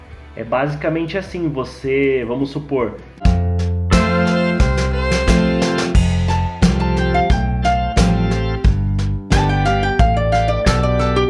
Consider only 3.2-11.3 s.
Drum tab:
CC |----------------|x---------------|----------------|
HH |----p-------p---|----p-------p---|----p-------p---|
SD |o-o-o-o-oo-oo-oo|o-o-o-o-o-o-o-o-|o-o-o-o-o-o-o-o-|
BD |o---o---o---o---|o---o---o---o---|o---o---o---o---|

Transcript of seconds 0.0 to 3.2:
É basicamente assim, você, vamos supor,